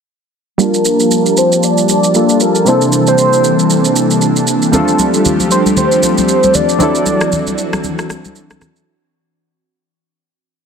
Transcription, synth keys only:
0.58 2.11 G3 medium
0.58 2.11 A#3 medium
0.58 2.12 D4 medium
0.58 2.12 F4 medium
0.62 2.13 A5 medium
2.14 2.64 G3 soft
2.14 2.65 A#3 soft
2.14 2.66 D4 soft
2.14 2.67 F4 soft
2.14 2.67 A4 medium
2.65 4.68 C3 medium
2.65 4.69 G3 medium
2.65 4.69 A#3 medium
2.65 4.70 D4 medium
2.65 4.70 E4 medium
2.69 4.71 A4 medium
4.72 6.75 G3 medium
4.72 6.76 C4 medium
4.72 6.77 D4 medium
4.72 6.77 F4 medium
4.76 6.78 A4 medium
6.78 8.82 F#3 medium
6.78 8.83 C4 medium
6.78 8.83 D4 medium
6.78 8.84 E4 medium
6.83 8.84 A4 medium

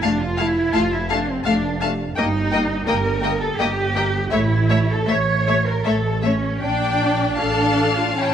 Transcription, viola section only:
0.03 0.11 A3 medium
0.38 0.46 A3 soft
0.74 0.82 A3 medium
1.10 1.18 A3 soft
1.46 1.54 A3 medium
1.83 1.91 A3 soft
2.17 2.25 A#3 medium
2.53 2.61 A#3 soft
2.87 2.95 A#3 medium
3.22 3.30 A#3 soft
3.58 3.66 A#3 soft
3.94 4.02 A#3 soft
4.31 4.39 A3 medium
4.70 4.78 A3 soft
5.07 5.15 A3 medium
5.48 5.56 A3 soft
5.85 5.93 A3 soft
6.23 6.31 A3 soft
6.62 7.34 D4 medium
7.39 8.15 D4 soft
8.17 8.34 C#4 soft

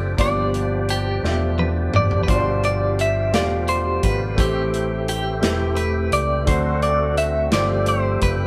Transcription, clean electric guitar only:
0.21 0.85 D5 medium
0.90 1.61 G4 medium
1.59 1.69 B4 medium
1.96 2.23 D5 medium
2.23 2.29 B4 medium
2.30 2.64 C5 medium
2.65 3.00 D5 medium
3.01 3.34 E5 medium
3.35 3.44 D5 medium
3.69 4.04 C5 medium
4.05 4.40 B4 medium
4.40 5.05 G4 medium
5.09 5.80 G4 medium
5.77 6.13 B4 medium
6.13 6.48 D5 medium
6.48 6.82 C5 medium
6.83 7.18 D5 medium
7.18 7.53 E5 medium
7.53 7.88 D5 medium
7.88 8.22 C5 medium
8.23 8.46 B4 medium

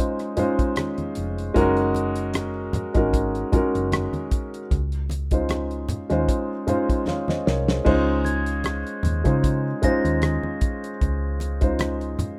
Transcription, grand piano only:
0.00 0.37 G#3 medium
0.00 0.37 C#4 medium
0.00 0.38 D#4 medium
0.00 0.38 F4 medium
0.00 0.39 C5 medium
0.37 1.17 G#3 medium
0.37 1.17 C#4 medium
0.37 1.17 D#4 medium
0.37 1.17 F4 medium
0.37 1.18 C5 medium
1.54 2.49 G#3 loud
1.54 2.49 C#4 medium
1.54 2.50 D#4 medium
1.54 2.50 F#4 loud
1.54 2.50 A#4 loud
2.94 3.34 G#3 medium
2.94 3.35 C#4 medium
2.94 3.35 D#4 medium
2.94 3.35 F#4 medium
2.94 3.36 A#4 medium
3.52 4.59 G#3 medium
3.52 4.59 C#4 medium
3.52 4.60 D#4 medium
3.52 4.60 F#4 medium
3.52 4.60 A#4 medium
5.32 5.84 G#3 medium
5.32 5.84 C#4 medium
5.32 5.84 D#4 medium
5.32 5.84 F4 medium
5.32 5.85 C5 medium
6.10 6.50 G#3 medium
6.10 6.50 C#4 medium
6.10 6.50 D#4 medium
6.10 6.50 F4 medium
6.10 6.51 C5 medium
6.67 7.47 G#3 medium
6.67 7.47 C#4 medium
6.67 7.47 D#4 medium
6.67 7.48 F4 medium
6.67 7.08 C5 medium
7.08 7.28 C#5 soft
7.08 7.28 F5 medium
7.28 7.46 C5 medium
7.28 7.46 D#5 medium
7.46 7.67 A#4 medium
7.46 7.67 C#5 medium
7.68 8.05 G#4 soft
7.68 7.85 C5 medium
7.85 8.79 G#3 medium
7.85 8.79 C#4 medium
7.85 8.80 D#4 medium
7.85 8.80 F4 medium
7.85 8.80 C5 loud
9.24 9.65 G#3 medium
9.24 9.65 C#4 medium
9.24 9.65 D#4 medium
9.24 9.65 F4 medium
9.24 9.66 C5 medium
9.82 10.89 G#3 medium
9.82 10.90 C#4 medium
9.82 10.90 D#4 medium
9.82 10.90 F4 medium
9.82 10.91 C5 medium
11.61 12.13 G#3 medium
11.61 12.13 C#4 medium
11.61 12.14 D#4 medium
11.61 12.14 F4 medium
11.61 12.14 C5 medium

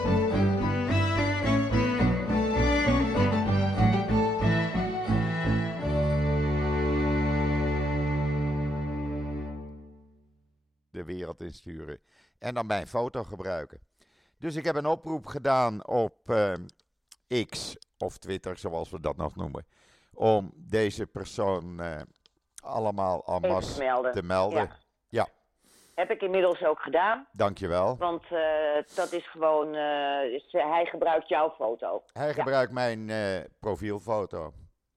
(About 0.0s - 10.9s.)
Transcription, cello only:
0.07 0.34 A3 medium
0.34 0.61 G3 loud
0.61 0.92 B3 loud
0.91 1.20 E4 loud
1.18 1.45 D4 loud
1.45 1.53 C#4 loud
1.74 2.02 B3 loud
2.01 2.29 F#3 loud
2.29 2.57 A3 loud
2.57 2.89 D4 loud
2.88 3.04 C#4 loud
3.02 3.16 A3 loud
3.17 3.31 B3 loud
3.32 3.38 A3 loud
3.47 3.77 G3 loud
3.78 3.92 F#3 loud
3.93 3.99 G3 medium
4.09 4.17 A3 medium
4.42 4.73 E3 loud
4.74 4.82 F#3 medium
5.09 5.81 E3 loud
5.81 9.40 D4 medium

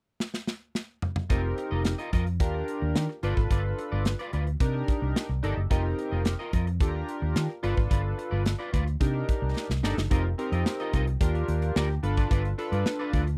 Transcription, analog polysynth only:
1.30 1.92 C4 medium
1.30 1.93 D#4 medium
1.30 1.93 G4 medium
1.30 1.93 A#4 medium
2.40 3.06 D4 medium
2.40 3.06 F4 medium
2.40 3.06 G4 medium
2.40 3.07 A#4 loud
3.23 4.11 D4 medium
3.23 4.11 F4 medium
3.23 4.11 A4 medium
3.23 4.11 B4 loud
4.60 5.27 D4 medium
4.60 5.27 D#4 medium
4.60 5.27 G4 medium
4.60 5.27 A#4 medium
5.43 5.57 D4 medium
5.43 5.57 D#4 medium
5.43 5.57 G4 medium
5.43 5.57 A4 medium
5.70 6.33 C4 medium
5.70 6.33 D#4 medium
5.70 6.33 G4 medium
5.70 6.33 A#4 medium
6.80 7.47 D4 medium
6.80 7.47 F4 medium
6.80 7.47 G4 medium
6.80 6.88 A4 medium
6.88 7.50 A#4 medium
7.63 8.51 D4 medium
7.63 8.51 F4 medium
7.63 8.51 A4 medium
7.63 8.52 B4 medium
9.00 9.67 D4 medium
9.00 9.67 D#4 medium
9.00 9.67 G4 medium
9.00 9.67 A#4 medium
9.83 9.97 D4 medium
9.83 9.97 D#4 medium
9.83 9.97 G4 medium
9.83 9.98 A4 medium
10.10 10.24 C4 medium
10.10 10.24 D#4 medium
10.10 10.25 G4 medium
10.10 10.25 A#4 medium
10.38 11.01 C4 medium
10.38 11.01 D#4 medium
10.38 11.01 G4 medium
10.38 11.01 A#4 medium
11.20 11.87 D4 medium
11.20 11.87 F4 medium
11.20 11.87 G4 medium
11.20 11.87 A#4 medium
12.03 12.47 D4 medium
12.03 12.47 F4 medium
12.03 12.48 A4 medium
12.03 12.48 B4 loud
12.58 13.21 D4 medium
12.58 13.21 F4 medium
12.58 13.21 A4 medium
12.58 13.21 B4 loud

